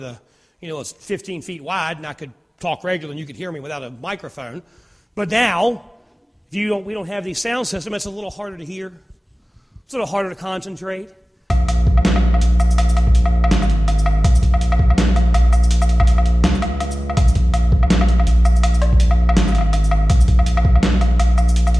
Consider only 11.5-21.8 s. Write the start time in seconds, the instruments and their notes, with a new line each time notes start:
Already playing: sub bass A#1
11.50 kick, closed hi-hat, low woodblock
11.68 closed hi-hat, low woodblock
11.87 kick
11.97 low woodblock
12.05 snare, closed hi-hat
12.16 low woodblock
12.34 low woodblock
12.41 sub bass A#1, closed hi-hat
12.60 low woodblock, shaker
12.71 shaker
12.78 closed hi-hat, low woodblock
12.89 shaker
12.97 closed hi-hat, low woodblock
13.07 kick
13.15 closed hi-hat
13.26 low woodblock
13.44 low woodblock
13.51 sub bass G#1, snare, closed hi-hat
13.62 low woodblock, shaker
13.70 closed hi-hat
13.88 closed hi-hat, low woodblock
13.99 shaker
14.06 low woodblock
14.24 sub bass A#1, kick, closed hi-hat, low woodblock
14.35 shaker
14.43 kick, closed hi-hat
14.54 low woodblock
14.61 closed hi-hat
14.72 low woodblock
14.79 kick
14.90 low woodblock
14.98 snare, closed hi-hat
15.16 closed hi-hat, low woodblock
15.34 sub bass A#1, closed hi-hat, low woodblock
15.53 low woodblock, shaker
15.63 shaker
15.71 closed hi-hat
15.82 low woodblock, shaker
15.89 closed hi-hat
16.00 kick, low woodblock
16.07 closed hi-hat
16.18 low woodblock
16.26 closed hi-hat
16.44 sub bass C#2, snare, closed hi-hat, low woodblock
16.55 shaker
16.62 closed hi-hat, low woodblock
16.80 closed hi-hat, low woodblock
16.91 shaker
17.10 low woodblock
17.17 sub bass A#1, kick, closed hi-hat, low woodblock
17.28 shaker
17.35 kick, closed hi-hat
17.54 closed hi-hat, low woodblock
17.72 kick
17.83 low woodblock
17.90 snare, closed hi-hat
18.01 low woodblock
18.08 closed hi-hat
18.20 low woodblock
18.27 sub bass A#1, closed hi-hat
18.45 low woodblock, shaker
18.56 shaker
18.63 closed hi-hat, low woodblock
18.74 shaker
18.82 closed hi-hat, low woodblock
18.93 kick
19.00 closed hi-hat
19.11 low woodblock
19.29 low woodblock
19.37 sub bass G#1, snare, closed hi-hat
19.48 low woodblock, shaker
19.52 closed hi-hat, low woodblock
19.55 low woodblock
19.58 low woodblock
19.61 low woodblock
19.73 closed hi-hat, low woodblock
19.84 shaker
19.91 low woodblock
20.10 sub bass A#1, kick, closed hi-hat, low woodblock
20.20 shaker
20.28 kick, closed hi-hat
20.39 low woodblock
20.46 closed hi-hat
20.57 low woodblock
20.65 kick
20.75 low woodblock
20.83 snare, closed hi-hat
21.01 closed hi-hat, low woodblock
21.19 sub bass A#1, closed hi-hat, low woodblock
21.38 low woodblock, shaker
21.49 shaker
21.56 closed hi-hat
21.67 low woodblock, shaker
21.74 closed hi-hat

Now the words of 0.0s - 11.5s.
the, you know, it's 15 feet wide and I could talk regularly and you could hear me without a microphone. But now, if you don't, we don't have these sound systems, it's a little harder to hear. It's a little harder to concentrate.